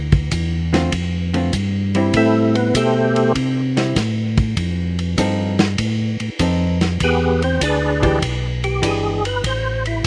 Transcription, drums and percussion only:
0.12 kick medium
0.12 ride soft
0.31 kick soft
0.31 hi-hat pedal medium
0.31 ride medium
0.74 snare soft
0.74 ride soft
0.92 kick soft
0.92 ride medium
1.34 ride soft
1.53 kick soft
1.53 hi-hat pedal medium
1.53 ride medium
1.95 ride soft
2.14 kick soft
2.14 ride medium
2.55 ride soft
2.75 kick soft
2.75 hi-hat pedal medium
2.75 ride medium
3.16 ride soft
3.35 kick soft
3.35 ride medium
3.77 snare soft
3.77 ride soft
3.96 kick soft
3.96 snare soft
3.96 hi-hat pedal soft
3.96 ride medium
4.37 kick medium
4.37 ride soft
4.57 kick soft
4.57 ride medium
4.99 ride soft
5.18 kick soft
5.18 hi-hat pedal medium
5.18 ride medium
5.59 snare medium
5.59 ride soft
5.78 kick soft
5.78 ride medium
6.20 ride soft
6.39 kick soft
6.39 hi-hat pedal medium
6.39 ride medium
6.81 snare soft
6.81 ride soft
7.00 kick soft
7.00 ride medium
7.42 ride soft
7.61 kick soft
7.61 hi-hat pedal medium
7.61 ride medium
8.03 kick soft
8.03 ride soft
8.22 kick soft
8.22 ride medium
8.64 ride soft
8.83 kick soft
8.83 hi-hat pedal medium
8.83 ride medium
9.25 ride soft
9.44 kick soft
9.44 ride medium
9.85 ride soft

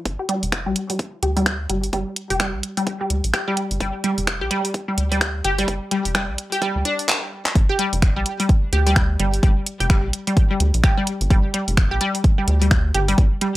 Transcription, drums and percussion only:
0.05 kick loud
0.05 closed hi-hat soft
0.29 closed hi-hat medium
0.43 closed hi-hat soft
0.52 finger snap medium
0.52 kick loud
0.52 closed hi-hat soft
0.76 closed hi-hat medium
0.90 closed hi-hat soft
0.99 kick loud
0.99 closed hi-hat soft
1.23 closed hi-hat medium
1.37 closed hi-hat soft
1.46 finger snap medium
1.46 kick loud
1.46 closed hi-hat soft
1.70 closed hi-hat medium
1.83 closed hi-hat medium
1.93 kick loud
1.93 closed hi-hat soft
2.16 closed hi-hat medium
2.30 closed hi-hat medium
2.40 finger snap medium
2.40 kick loud
2.40 closed hi-hat soft
2.63 closed hi-hat medium
2.77 closed hi-hat medium
2.87 kick loud
2.87 closed hi-hat soft
3.10 closed hi-hat medium
3.24 closed hi-hat medium
3.34 finger snap medium
3.34 kick loud
3.34 closed hi-hat soft
3.57 closed hi-hat medium
3.71 closed hi-hat medium
3.80 kick loud
3.80 closed hi-hat soft
4.04 closed hi-hat medium
4.18 closed hi-hat medium
4.27 finger snap medium
4.27 kick loud
4.27 closed hi-hat soft
4.51 closed hi-hat medium
4.65 closed hi-hat medium
4.74 kick loud
4.74 closed hi-hat soft
4.98 closed hi-hat medium
5.12 closed hi-hat medium
5.21 finger snap medium
5.21 kick loud
5.21 closed hi-hat soft
5.45 closed hi-hat medium
5.58 closed hi-hat medium
5.68 kick loud
5.68 closed hi-hat soft
5.91 closed hi-hat medium
6.05 closed hi-hat medium
6.15 finger snap loud
6.15 kick loud
6.15 closed hi-hat soft
6.38 closed hi-hat medium
6.52 closed hi-hat medium
6.62 kick loud
6.62 closed hi-hat soft
6.85 closed hi-hat medium
6.99 closed hi-hat medium
7.09 clap loud
7.46 clap medium
7.55 kick loud
7.55 closed hi-hat soft
7.79 closed hi-hat medium
7.93 closed hi-hat medium
8.02 finger snap loud
8.02 kick loud
8.02 closed hi-hat soft
8.26 closed hi-hat medium
8.40 closed hi-hat medium
8.49 kick loud
8.49 closed hi-hat soft
8.73 closed hi-hat medium
8.87 closed hi-hat medium
8.96 finger snap loud
8.96 kick loud
8.96 closed hi-hat soft
9.20 closed hi-hat medium
9.34 closed hi-hat medium
9.43 kick loud
9.43 closed hi-hat soft
9.66 closed hi-hat loud
9.80 closed hi-hat medium
9.90 finger snap loud
9.90 kick loud
9.90 closed hi-hat soft
10.13 closed hi-hat loud
10.27 closed hi-hat medium
10.37 kick loud
10.37 closed hi-hat soft
10.60 closed hi-hat loud
10.74 closed hi-hat medium
10.84 finger snap loud
10.84 kick loud
10.84 closed hi-hat soft
11.07 closed hi-hat loud
11.21 closed hi-hat medium
11.30 kick loud
11.30 closed hi-hat soft
11.54 closed hi-hat loud
11.68 closed hi-hat medium
11.77 finger snap medium
11.77 kick loud
11.77 closed hi-hat soft
12.01 closed hi-hat loud
12.15 closed hi-hat medium
12.24 kick loud
12.24 closed hi-hat soft
12.48 closed hi-hat loud
12.62 closed hi-hat medium
12.71 finger snap loud
12.71 kick loud
12.71 closed hi-hat soft
12.95 closed hi-hat loud
13.08 closed hi-hat medium
13.18 kick loud
13.18 closed hi-hat soft
13.41 closed hi-hat loud

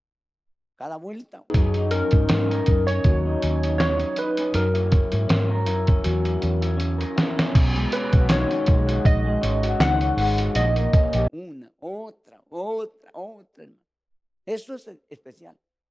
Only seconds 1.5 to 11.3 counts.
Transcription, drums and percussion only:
1.54 kick medium
1.54 closed hi-hat medium
1.74 closed hi-hat soft
1.91 closed hi-hat medium
2.11 kick medium
2.11 closed hi-hat soft
2.29 snare loud
2.29 closed hi-hat medium
2.51 closed hi-hat soft
2.66 kick medium
2.66 closed hi-hat medium
2.88 closed hi-hat soft
3.04 kick medium
3.04 closed hi-hat medium
3.42 closed hi-hat medium
3.63 closed hi-hat soft
3.80 snare medium
3.80 closed hi-hat medium
4.00 closed hi-hat soft
4.17 closed hi-hat medium
4.37 closed hi-hat medium
4.54 closed hi-hat medium
4.75 closed hi-hat soft
4.92 kick medium
4.92 closed hi-hat medium
5.12 closed hi-hat soft
5.29 snare loud
5.29 closed hi-hat medium
5.66 closed hi-hat medium
5.87 kick medium
5.87 closed hi-hat soft
6.04 closed hi-hat medium
6.25 closed hi-hat soft
6.42 closed hi-hat medium
6.62 closed hi-hat soft
6.80 closed hi-hat medium
7.01 closed hi-hat soft
7.18 snare medium
7.18 closed hi-hat medium
7.39 snare medium
7.39 closed hi-hat medium
7.55 kick loud
7.55 closed hi-hat loud
7.55 crash loud
7.76 closed hi-hat soft
7.92 closed hi-hat medium
8.13 kick medium
8.13 closed hi-hat soft
8.29 snare loud
8.29 clap medium
8.29 closed hi-hat medium
8.51 closed hi-hat soft
8.67 kick medium
8.67 closed hi-hat medium
8.89 closed hi-hat soft
9.05 kick loud
9.05 closed hi-hat medium
9.43 closed hi-hat medium
9.63 closed hi-hat medium
9.80 snare loud
9.80 clap medium
9.80 closed hi-hat medium
10.01 closed hi-hat soft
10.18 open hi-hat medium
10.38 closed hi-hat medium
10.55 closed hi-hat loud
10.76 closed hi-hat soft
10.93 kick medium
10.93 closed hi-hat medium
11.13 closed hi-hat medium

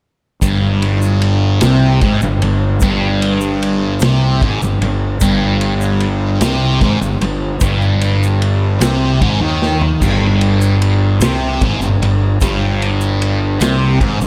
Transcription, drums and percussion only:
0.42 kick loud
0.42 ride medium
0.42 shaker loud
0.82 ride medium
1.02 shaker medium
1.22 ride medium
1.61 snare loud
1.61 ride loud
1.61 shaker loud
2.01 kick loud
2.01 ride medium
2.01 shaker soft
2.21 shaker medium
2.42 ride medium
2.80 kick loud
2.80 ride medium
2.80 shaker medium
3.22 ride medium
3.41 shaker medium
3.63 ride medium
4.00 snare loud
4.00 ride medium
4.00 shaker loud
4.41 kick loud
4.41 ride medium
4.41 shaker soft
4.62 shaker medium
4.82 ride medium
5.20 kick medium
5.20 ride medium
5.20 shaker loud
5.61 ride medium
5.81 shaker medium
6.00 ride medium
6.41 snare loud
6.41 ride medium
6.41 shaker medium
6.81 kick loud
6.81 ride medium
6.81 shaker soft
7.02 shaker medium
7.21 ride medium
7.60 kick loud
7.60 ride medium
7.60 shaker loud
7.81 shaker soft
8.01 ride medium
8.01 shaker soft
8.23 shaker medium
8.42 ride medium
8.81 snare loud
8.81 ride loud
8.81 shaker medium
9.21 kick loud
9.21 ride medium
9.62 snare medium
9.81 floor tom medium
10.01 kick loud
10.01 crash medium
10.01 shaker loud
10.41 ride medium
10.61 shaker medium
10.82 ride medium
11.21 snare loud
11.21 ride medium
11.21 shaker medium
11.61 kick loud
11.61 ride medium
11.61 shaker soft
11.82 shaker medium
12.03 ride medium
12.41 kick loud
12.41 ride medium
12.41 shaker medium
12.82 ride medium
13.01 shaker medium
13.22 ride medium
13.61 snare loud
13.61 ride medium
13.61 shaker loud
14.01 kick loud
14.01 ride medium
14.01 shaker soft
14.21 shaker medium

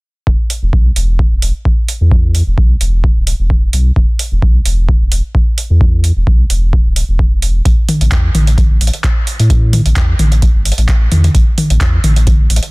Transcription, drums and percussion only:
0.27 kick loud
0.50 open hi-hat medium
0.73 kick loud
0.96 open hi-hat medium
1.19 kick loud
1.42 open hi-hat medium
1.65 kick loud
1.88 open hi-hat loud
2.11 kick loud
2.35 open hi-hat medium
2.58 kick loud
2.81 open hi-hat medium
3.04 kick loud
3.27 open hi-hat loud
3.50 kick loud
3.73 open hi-hat loud
3.96 kick loud
4.19 open hi-hat loud
4.42 kick loud
4.65 open hi-hat loud
4.89 kick loud
5.12 open hi-hat loud
5.35 kick loud
5.58 open hi-hat loud
5.81 kick loud
6.04 open hi-hat loud
6.27 kick loud
6.50 open hi-hat loud
6.73 kick loud
6.96 open hi-hat loud
7.19 kick loud
7.42 open hi-hat loud
7.65 kick loud
7.65 closed hi-hat medium
7.89 open hi-hat loud
7.89 mid tom medium
8.01 closed hi-hat soft
8.12 kick loud
8.12 clap loud
8.12 closed hi-hat medium
8.35 open hi-hat loud
8.35 mid tom medium
8.47 closed hi-hat soft
8.58 kick loud
8.58 closed hi-hat medium
8.58 mid tom medium
8.81 open hi-hat loud
8.87 closed hi-hat medium
8.93 closed hi-hat soft
9.04 kick loud
9.04 clap loud
9.04 closed hi-hat medium
9.27 open hi-hat loud
9.40 closed hi-hat soft
9.50 kick loud
9.50 closed hi-hat medium
9.73 open hi-hat medium
9.73 mid tom medium
9.86 closed hi-hat soft
9.96 kick loud
9.96 clap loud
9.96 closed hi-hat medium
10.19 open hi-hat loud
10.19 mid tom medium
10.32 closed hi-hat soft
10.42 kick loud
10.42 closed hi-hat medium
10.65 open hi-hat medium
10.72 closed hi-hat medium
10.78 closed hi-hat soft
10.88 kick loud
10.88 clap loud
10.88 closed hi-hat medium
11.12 open hi-hat loud
11.12 mid tom medium
11.24 closed hi-hat medium
11.24 mid tom medium
11.35 kick loud
11.35 closed hi-hat medium
11.58 open hi-hat medium
11.58 mid tom medium
11.70 closed hi-hat medium
11.81 kick loud
11.81 clap loud
11.81 closed hi-hat medium
12.04 open hi-hat medium
12.04 mid tom medium
12.16 closed hi-hat medium
12.27 kick loud
12.27 closed hi-hat medium
12.27 mid tom medium
12.50 open hi-hat loud
12.56 closed hi-hat medium
12.63 closed hi-hat soft

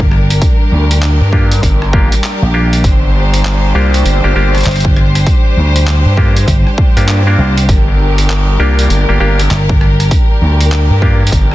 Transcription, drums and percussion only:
0.12 cross-stick medium
0.30 cross-stick soft
0.30 closed hi-hat medium
0.42 kick loud
0.42 closed hi-hat medium
0.91 closed hi-hat medium
1.02 clap loud
1.02 closed hi-hat medium
1.33 kick medium
1.52 closed hi-hat medium
1.63 kick medium
1.63 closed hi-hat medium
1.82 cross-stick soft
1.93 kick loud
2.12 closed hi-hat medium
2.24 clap loud
2.24 closed hi-hat medium
2.73 closed hi-hat medium
2.84 kick loud
2.84 closed hi-hat medium
3.34 closed hi-hat medium
3.45 clap loud
3.45 closed hi-hat medium
3.94 closed hi-hat medium
4.06 closed hi-hat medium
4.55 cross-stick soft
4.55 closed hi-hat soft
4.58 closed hi-hat soft
4.61 closed hi-hat soft
4.63 clap loud
4.63 closed hi-hat soft
4.66 closed hi-hat medium
4.71 closed hi-hat medium
4.76 closed hi-hat medium
4.80 closed hi-hat medium
4.85 kick loud
4.97 cross-stick soft
5.15 cross-stick soft
5.15 closed hi-hat medium
5.27 kick loud
5.27 closed hi-hat soft
5.76 closed hi-hat medium
5.87 clap loud
5.87 closed hi-hat medium
6.17 kick medium
6.37 closed hi-hat medium
6.48 kick medium
6.48 closed hi-hat soft
6.67 cross-stick soft
6.78 kick loud
6.97 closed hi-hat medium
7.08 clap loud
7.08 closed hi-hat medium
7.58 closed hi-hat medium
7.69 kick loud
7.69 closed hi-hat medium
8.18 closed hi-hat medium
8.30 clap loud
8.30 closed hi-hat soft
8.79 closed hi-hat medium
8.90 closed hi-hat soft
9.39 cross-stick soft
9.39 closed hi-hat medium
9.51 clap loud
9.51 closed hi-hat soft
9.69 kick loud
9.81 cross-stick soft
10.00 cross-stick soft
10.00 closed hi-hat medium
10.11 kick loud
10.11 closed hi-hat soft
10.61 closed hi-hat medium
10.72 clap loud
10.72 closed hi-hat soft
11.02 kick medium
11.27 closed hi-hat medium
11.32 kick medium
11.32 closed hi-hat soft
11.51 cross-stick soft

